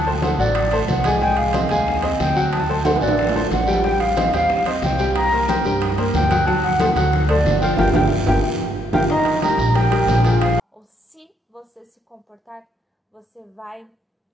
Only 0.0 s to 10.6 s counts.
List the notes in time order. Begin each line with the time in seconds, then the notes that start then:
Already playing: D2 A5
0.06 A3 A4 C5, high bongo, high conga
0.22 A3 A4 C5 F#5, high bongo, high conga, high timbale, short guiro
0.38 A1 F#3 F#4 D5 F#5, high bongo, short guiro
0.55 high bongo, high conga, high timbale, long guiro
0.71 A3 A4 C5, high conga, high timbale
0.88 C2 F#5, high bongo, low bongo, high conga, low timbale, short guiro
1.04 G#3 G#4 G#5, high bongo, high conga, high timbale, short guiro
1.21 G#3 G#4 G5 G#5, high bongo, high conga, long guiro
1.37 F5, high conga, high timbale
1.53 C4 C5 D#5, high bongo, high conga, high timbale, short guiro
1.69 D#2 G#3 G#4 F5 G#5, high conga, high timbale, short guiro
1.87 high bongo, high conga, long guiro
2.02 C4 C5 D#5, high conga, high timbale
2.20 D2 G5, high bongo, low bongo, high conga, short guiro
2.36 F#3 F#4 F#5, high conga, short guiro
2.52 A5, high bongo, high conga, high timbale, long guiro
2.69 A3 A4 C5, high bongo, high conga
2.85 A3 A4 C5 F#5, high bongo, high conga, high timbale, short guiro
2.96 high timbale
3.01 A1 F#3 F#4 D5 F#5, high bongo, short guiro
3.08 high timbale
3.18 high bongo, high conga, high timbale, long guiro
3.29 low timbale
3.35 A3 A4 C5, high conga
3.51 A1 F#5, high bongo, low bongo, high conga, low timbale, short guiro
3.67 G3 G4 G5, high bongo, high conga, short guiro
3.74 low timbale
3.84 G3 G4 G5, high bongo, high conga, long guiro
4.00 F5, high conga, high timbale
4.16 C4 C5 D#5, high bongo, high conga, high timbale, short guiro
4.33 D#2 G3 G4 F5 G5, high conga, high timbale, short guiro
4.49 high bongo, high conga, long guiro
4.66 C4 C5 D#5, high conga, high timbale
4.82 C2 G5, high bongo, low bongo, high conga, short guiro
4.99 G3 G4 G5, high conga, short guiro
5.16 A#5, high bongo, high conga, high timbale, long guiro
5.32 A#3 A#4 C5, high bongo, high conga
5.48 A#3 A#4 C5 G5, high bongo, high conga, high timbale, short guiro
5.64 G2 G3 G4 G5, high bongo, short guiro
5.81 high bongo, high conga, high timbale, long guiro
5.98 A#3 A#4 C5, high conga, high timbale
6.13 D2 G5, high bongo, low bongo, high conga, low timbale, short guiro
6.30 F#3 F#4 F#5, high bongo, high conga, high timbale, short guiro
6.47 F#3 F#4 F#5 A5, high bongo, high conga, long guiro
6.63 F#5, high conga, high timbale
6.80 A3 A4 C5, high bongo, high conga, high timbale, short guiro
6.95 D2 F#3 F#4 F#5, high conga, high timbale, short guiro
7.13 high bongo, high conga, long guiro
7.28 A3 A4 C5 D5, high conga, high timbale
7.45 G1, high bongo, low bongo, high conga, low timbale, short guiro
7.60 F3 F4 F5 G5, high conga, short guiro
7.77 G1 F4 G4 A#4 G5, low bongo, high conga, high timbale, long guiro
7.94 G1 F4 G4 A#4 G5, low bongo, high conga, high timbale, long guiro
8.27 G1 F4 G4 A#4 G5, low bongo, high conga, high timbale, long guiro
8.93 G1 F4 G4 A#4 G5, low bongo, high conga, high timbale, long guiro
9.10 D#3 D#4 D#5 A#5, high bongo, high conga, long guiro
9.25 high conga, high timbale
9.42 G3 G4 A#4 A#5, high bongo, high conga, high timbale, short guiro
9.58 A#1, short guiro
9.75 G3 G4 A#4 G5, high bongo, high conga, high timbale, long guiro
9.92 G3 G4 A#4, high conga, high timbale
10.07 A#1, high bongo, low bongo, high conga, low timbale, short guiro
10.25 F3 F4 G#4, high timbale, short guiro
10.41 F5, high bongo, high conga, high timbale, long guiro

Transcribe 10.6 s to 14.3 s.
Ou se você se comportar, você vai